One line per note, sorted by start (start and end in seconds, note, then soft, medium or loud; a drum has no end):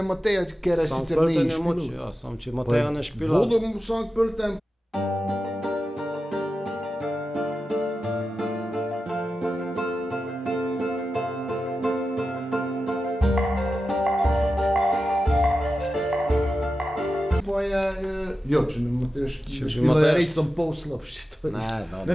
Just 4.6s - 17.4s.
4.94 5.61 G2 soft
4.94 5.28 G4 medium
4.94 5.27 A#4 medium
4.94 5.28 D5 medium
4.94 5.27 G5 medium
4.94 5.28 A#5 medium
5.28 5.61 A#3 soft
5.28 5.62 D4 soft
5.28 5.62 G4 soft
5.28 5.45 A#4 soft
5.28 5.45 D5 soft
5.28 5.45 G5 soft
5.28 5.43 A#5 soft
5.45 5.62 A#4 soft
5.45 5.62 D5 soft
5.45 5.62 A#5 soft
5.62 6.18 A#3 soft
5.62 6.18 D4 soft
5.62 5.97 G4 medium
5.62 6.18 G4 soft
5.62 5.97 A#4 medium
5.62 5.97 D5 medium
5.62 5.96 G5 medium
5.62 5.97 A#5 medium
5.96 6.64 D3 soft
5.96 6.14 A#4 medium
5.96 6.14 D5 medium
5.96 6.14 G5 medium
5.96 6.13 A#5 medium
6.14 6.31 A#4 soft
6.14 6.31 D5 soft
6.14 6.32 A#5 soft
6.31 6.64 A#3 soft
6.31 6.64 D4 soft
6.31 6.66 G4 medium
6.31 6.65 G4 soft
6.31 6.65 A#4 medium
6.31 6.65 D5 medium
6.31 6.64 G5 medium
6.31 6.66 A#5 medium
6.65 6.93 A#3 soft
6.65 6.93 D4 soft
6.65 6.94 G4 soft
6.65 6.83 A#4 medium
6.65 6.83 D5 medium
6.65 6.83 G5 soft
6.65 6.82 A#5 medium
6.83 7.01 A#4 soft
6.83 7.01 D5 soft
6.83 7.00 A#5 medium
7.00 7.67 D3 medium
7.00 7.34 A4 medium
7.00 7.35 D5 medium
7.00 7.36 F5 medium
7.34 7.68 A3 soft
7.34 7.69 D4 soft
7.34 7.69 F4 soft
7.34 7.53 A4 soft
7.34 7.52 D5 soft
7.34 7.51 F5 soft
7.52 7.69 D5 soft
7.52 7.69 F5 soft
7.69 8.25 A3 soft
7.69 8.25 D4 soft
7.69 8.25 F4 soft
7.69 8.02 A4 medium
7.69 8.03 D5 medium
7.69 8.03 F5 medium
8.03 8.70 A2 medium
8.03 8.21 A4 medium
8.03 8.21 D5 medium
8.03 8.20 F5 medium
8.21 8.38 D5 soft
8.21 8.38 F5 soft
8.38 8.71 A3 soft
8.38 8.71 D4 soft
8.38 8.72 F4 soft
8.38 8.72 A4 medium
8.38 8.72 D5 medium
8.38 8.73 F5 medium
8.72 9.00 A3 soft
8.72 9.00 D4 soft
8.72 9.01 F4 soft
8.72 8.90 A4 medium
8.72 8.91 D5 medium
8.72 8.90 F5 medium
8.91 9.09 D5 soft
8.91 9.08 F5 medium
9.06 9.73 F3 medium
9.06 9.42 A4 medium
9.06 9.42 C5 medium
9.10 9.43 F5 medium
9.41 9.74 C4 soft
9.41 9.75 F4 soft
9.41 9.75 A4 soft
9.41 9.60 A4 soft
9.41 9.59 C5 soft
9.41 9.58 F5 soft
9.59 9.76 C5 soft
9.59 9.76 F5 soft
9.75 10.31 C4 soft
9.75 10.31 F4 soft
9.75 10.31 A4 soft
9.75 10.09 A4 medium
9.75 10.10 C5 medium
9.75 10.11 F5 medium
10.10 10.77 C3 medium
10.10 10.28 A4 medium
10.10 10.27 C5 medium
10.10 10.26 F5 medium
10.28 10.45 C5 soft
10.28 10.45 F5 soft
10.45 10.78 C4 soft
10.45 10.78 F4 soft
10.45 10.79 A4 medium
10.45 10.78 A4 soft
10.45 10.79 C5 medium
10.45 10.80 F5 medium
10.79 11.34 C4 soft
10.79 11.34 F4 soft
10.79 11.35 A4 soft
10.79 10.97 A4 medium
10.79 10.97 C5 medium
10.79 10.96 F5 medium
10.97 11.13 C5 soft
10.97 11.14 F5 soft
11.14 11.81 C3 medium
11.14 11.47 A4 medium
11.14 11.48 C5 medium
11.14 11.48 F5 medium
11.48 11.81 C4 soft
11.48 11.82 F4 soft
11.48 11.65 A4 soft
11.48 11.82 A4 soft
11.48 11.65 C5 soft
11.48 11.65 F5 medium
11.66 11.83 C5 soft
11.66 11.83 F5 soft
11.82 12.37 C4 soft
11.82 12.38 F4 soft
11.82 12.16 A4 medium
11.82 12.38 A4 soft
11.82 12.17 C5 medium
11.82 12.17 F5 medium
12.17 12.84 C3 medium
12.17 12.34 A4 medium
12.17 12.34 C5 medium
12.17 12.33 F5 medium
12.34 12.51 C5 soft
12.34 12.51 F5 soft
12.52 12.85 C4 soft
12.52 12.86 F4 soft
12.52 12.86 A4 medium
12.52 12.86 A4 soft
12.52 12.86 C5 medium
12.52 12.86 F5 medium
12.86 13.14 C4 soft
12.86 13.14 F4 soft
12.86 13.04 A4 medium
12.86 13.14 A4 soft
12.86 13.23 A4 medium
12.86 13.04 C5 medium
12.86 13.03 F5 medium
13.04 13.21 C5 soft
13.04 13.21 F5 soft
13.21 15.22 G3 medium
13.21 13.55 G4 medium
13.21 13.55 A#4 medium
13.21 13.56 D5 medium
13.21 13.55 G5 medium
13.21 13.56 A#5 medium
13.21 bombo low medium
13.38 bombo rim medium
13.56 13.73 A#4 soft
13.56 14.13 C5 medium
13.56 13.72 D5 soft
13.56 13.72 G5 soft
13.56 13.71 A#5 soft
13.72 13.88 A#4 soft
13.72 13.88 D5 soft
13.72 13.88 A#5 soft
13.89 14.23 D4 soft
13.89 14.23 G4 medium
13.89 14.23 G4 soft
13.89 14.22 A#4 medium
13.89 14.23 A#4 soft
13.89 14.23 D5 medium
13.89 14.22 G5 medium
13.89 14.24 A#5 medium
14.07 bombo rim soft
14.17 14.28 F5 medium
14.23 14.90 D4 soft
14.23 14.90 G4 soft
14.23 14.41 A#4 medium
14.23 14.90 A#4 soft
14.23 14.41 D5 medium
14.23 14.59 D5 medium
14.23 14.40 G5 medium
14.23 14.40 A#5 medium
14.23 bombo low medium
14.41 14.57 A#4 soft
14.41 14.57 D5 soft
14.41 14.57 A#5 soft
14.57 14.92 G4 medium
14.57 14.90 A#4 medium
14.57 14.91 D5 medium
14.57 14.75 D5 medium
14.57 14.90 G5 medium
14.57 14.91 A#5 medium
14.76 14.95 F5 medium
14.76 bombo rim medium
14.91 15.25 D4 soft
14.91 15.26 G4 soft
14.91 15.09 A#4 medium
14.91 15.26 A#4 soft
14.91 15.08 D5 medium
14.91 15.08 G5 medium
14.91 15.27 G5 medium
14.91 15.07 A#5 medium
15.08 15.24 A#4 soft
15.08 15.24 D5 soft
15.08 15.26 A#5 soft
15.08 bombo rim soft
15.25 17.28 D3 medium
15.25 15.59 A4 medium
15.25 15.59 D5 medium
15.25 15.60 F5 medium
15.25 15.63 F5 loud
15.25 bombo low medium
15.44 bombo rim soft
15.60 15.77 A4 soft
15.60 15.78 D5 soft
15.60 15.81 D5 medium
15.60 15.76 F5 soft
15.77 15.95 C5 medium
15.77 15.93 D5 soft
15.77 15.93 F5 soft
15.94 16.28 D4 soft
15.94 16.28 F4 soft
15.94 16.27 A4 medium
15.94 16.29 A4 soft
15.94 16.28 D5 medium
15.94 16.27 D5 medium
15.94 16.29 F5 medium
16.13 bombo rim soft
16.29 16.95 D4 soft
16.29 16.95 F4 soft
16.29 16.46 A4 medium
16.29 16.72 A4 medium
16.29 16.96 A4 soft
16.29 16.45 D5 medium
16.29 16.44 F5 medium
16.29 bombo low medium
16.45 16.61 D5 soft
16.45 16.62 F5 soft
16.62 16.95 A4 medium
16.62 16.96 D5 medium
16.62 16.96 F5 medium
16.80 bombo rim medium
16.96 17.30 D4 soft
16.96 17.31 F4 soft
16.96 17.34 G4 medium
16.96 17.14 A4 medium
16.96 17.31 A4 soft
16.96 17.14 D5 medium
16.96 17.13 F5 medium
17.14 17.31 D5 soft
17.14 17.31 F5 medium
17.14 bombo rim soft
17.30 17.40 F3 medium
17.30 17.40 A4 medium
17.30 17.40 C5 medium
17.30 17.40 F5 medium
17.30 bombo low medium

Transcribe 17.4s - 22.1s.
pa je, eh, jo, če ne Če špila, bi špila je Matej- res sem pol slabši. to je- Ne, Ne,